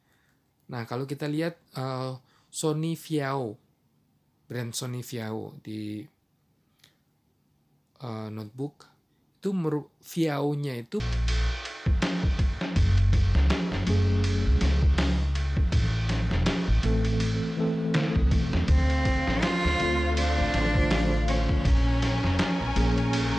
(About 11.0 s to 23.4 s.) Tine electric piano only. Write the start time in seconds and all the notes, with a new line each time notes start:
13.86 F#3 A3 C#4 G#4
16.83 E3 A3 C4 A4
17.57 E3 A3 C4 A4
19.79 D3 A3 C4 F4
20.74 D3 A3 F4 C5
22.76 F3 A#3 C#4 G#4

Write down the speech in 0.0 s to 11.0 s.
Nah, kalau kita lihat uh, Sony Viao, brand Sony Viao di uh, notebook, itu Viao-nya itu